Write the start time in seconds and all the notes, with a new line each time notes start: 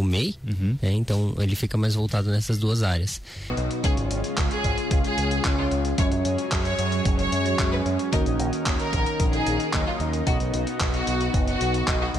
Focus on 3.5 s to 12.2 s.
Already playing: B2 F#3 B3 D#4 F#4 D#5
3.57 B1, closed hi-hat
3.71 closed hi-hat
3.84 C#2 C#3 G#3 C#4 F4 G#4 C#5, kick, closed hi-hat
3.97 G#1, closed hi-hat
4.11 G#1, closed hi-hat
4.24 closed hi-hat
4.37 C#2, kick, clap, closed hi-hat
4.51 G#4, closed hi-hat
4.64 G#1, kick, closed hi-hat
4.78 closed hi-hat
4.91 C#2, kick, closed hi-hat
5.04 G#4, closed hi-hat
5.18 C#2, closed hi-hat
5.31 closed hi-hat
5.45 C#2 C#3 G#3 C#4 F4 C#5, kick, clap, closed hi-hat
5.58 F4
5.71 C#2, closed hi-hat
5.85 closed hi-hat
5.98 F#2 F#3 G#3 C#4 F#4 G#4 C#5, kick, closed hi-hat
6.12 F#2, closed hi-hat
6.25 F#2, closed hi-hat
6.38 closed hi-hat
6.52 F#2, kick, clap, closed hi-hat
6.65 C#5, closed hi-hat
6.79 F#2, closed hi-hat
6.92 closed hi-hat
7.05 F#1, kick, closed hi-hat
7.18 C#5, closed hi-hat
7.32 F#2, closed hi-hat
7.46 closed hi-hat
7.59 F#2 G#3 C#4 F#4 C#5, kick, clap, closed hi-hat
7.72 B4
7.86 F#2, closed hi-hat
7.99 closed hi-hat
8.12 D#2 D#3 A#3 D#4 F#4 A#4 D#5, kick, closed hi-hat
8.26 A#1, closed hi-hat
8.39 A#1, closed hi-hat
8.53 closed hi-hat
8.66 D#2, kick, clap, closed hi-hat
8.79 A#4, closed hi-hat
8.93 A#1, kick, closed hi-hat
9.06 closed hi-hat
9.20 A#1, kick, closed hi-hat
9.33 G#4, closed hi-hat
9.47 A#1, closed hi-hat
9.60 closed hi-hat
9.73 D#2 D#3 F#3 A#3 D#4 D#5, kick, clap, closed hi-hat
9.86 F4
10.00 D#2, closed hi-hat
10.13 closed hi-hat
10.27 B1 B2 B3 D#4 F#4 D#5, kick, closed hi-hat
10.40 B1, closed hi-hat
10.54 B1, closed hi-hat
10.67 closed hi-hat
10.80 B1, kick, clap, closed hi-hat
10.93 F#4, closed hi-hat
11.07 B1, closed hi-hat
11.21 closed hi-hat
11.34 F#1, kick, closed hi-hat
11.48 F#4, closed hi-hat
11.61 B1, closed hi-hat
11.74 closed hi-hat
11.88 B1 B2 B3 D#4 F#4 D#5, kick, clap, closed hi-hat
12.01 F#4
12.14 B1, closed hi-hat